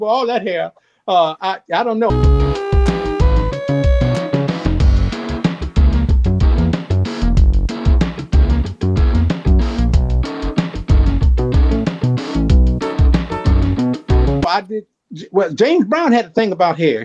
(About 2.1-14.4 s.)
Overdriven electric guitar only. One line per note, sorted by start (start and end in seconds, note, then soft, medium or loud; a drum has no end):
2.23 muted overdriven electric guitar stroke soft
2.40 2.54 D#4 medium
2.40 2.55 F4 medium
2.40 2.55 B4 medium
2.55 muted overdriven electric guitar stroke soft
2.73 muted overdriven electric guitar stroke soft
2.88 3.10 D#4 medium
2.88 3.05 F4 medium
2.88 3.04 B4 loud
3.05 muted overdriven electric guitar stroke soft
3.20 3.38 D#4 medium
3.20 3.37 F4 medium
3.20 3.36 B4 medium
3.37 muted overdriven electric guitar stroke soft
3.52 muted overdriven electric guitar stroke soft
3.69 muted overdriven electric guitar stroke soft
4.01 4.23 D#4 medium
4.01 4.23 F4 medium
4.01 4.22 C#5 medium
4.33 muted overdriven electric guitar stroke medium
4.48 4.71 D#4 medium
4.48 4.66 F4 medium
4.48 4.65 B4 medium
4.66 muted overdriven electric guitar stroke medium
5.12 5.35 A#3 medium
5.12 5.35 E4 medium
5.12 5.35 G#4 medium
5.45 muted overdriven electric guitar stroke soft
5.62 muted overdriven electric guitar stroke soft
5.77 5.99 A#3 medium
5.77 5.94 E4 medium
5.77 5.93 G#4 medium
5.94 muted overdriven electric guitar stroke soft
6.09 muted overdriven electric guitar stroke soft
6.26 muted overdriven electric guitar stroke soft
6.42 6.63 A#3 medium
6.42 6.58 E4 loud
6.42 6.58 G#4 loud
6.59 muted overdriven electric guitar stroke medium
6.90 muted overdriven electric guitar stroke soft
7.05 7.27 A#3 medium
7.05 7.23 E4 medium
7.05 7.21 G#4 loud
7.22 muted overdriven electric guitar stroke soft
7.69 7.91 A#3 medium
7.69 7.92 E4 medium
7.69 7.92 G#4 medium
8.01 muted overdriven electric guitar stroke soft
8.18 muted overdriven electric guitar stroke soft
8.33 8.55 A#3 medium
8.33 8.49 E4 medium
8.33 8.48 G#4 medium
8.50 muted overdriven electric guitar stroke medium
8.64 muted overdriven electric guitar stroke soft
8.81 muted overdriven electric guitar stroke soft
8.96 9.19 A#3 medium
8.96 9.13 E4 medium
8.96 9.12 G#4 medium
9.13 muted overdriven electric guitar stroke soft
9.45 muted overdriven electric guitar stroke medium
9.60 9.83 A#3 medium
9.60 9.77 E4 medium
9.60 9.75 G#4 medium
9.77 muted overdriven electric guitar stroke soft
10.24 10.47 C#4 medium
10.24 10.48 D#4 medium
10.24 10.48 A4 medium
10.57 muted overdriven electric guitar stroke soft
10.74 muted overdriven electric guitar stroke soft
10.89 11.11 C#4 medium
10.89 11.06 D#4 medium
10.89 11.05 A4 medium
11.06 muted overdriven electric guitar stroke soft
11.21 muted overdriven electric guitar stroke medium
11.38 muted overdriven electric guitar stroke medium
11.53 11.75 C#4 medium
11.53 11.70 D#4 loud
11.53 11.69 A4 loud
11.70 muted overdriven electric guitar stroke soft
12.02 muted overdriven electric guitar stroke medium
12.17 12.40 C#4 medium
12.17 12.34 D#4 medium
12.17 12.33 A4 medium
12.34 muted overdriven electric guitar stroke soft
12.81 13.04 C#4 medium
12.81 13.04 D#4 medium
12.81 13.05 A4 medium
13.13 muted overdriven electric guitar stroke soft
13.30 muted overdriven electric guitar stroke medium
13.45 13.68 C#4 medium
13.45 13.62 D#4 medium
13.45 13.61 A4 medium
13.62 muted overdriven electric guitar stroke soft
13.77 muted overdriven electric guitar stroke soft
13.94 muted overdriven electric guitar stroke medium
14.09 14.32 C#4 medium
14.09 14.26 D#4 medium
14.09 14.25 A4 medium
14.26 muted overdriven electric guitar stroke medium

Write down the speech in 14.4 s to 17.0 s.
I did well, James Brown had a thing about hair.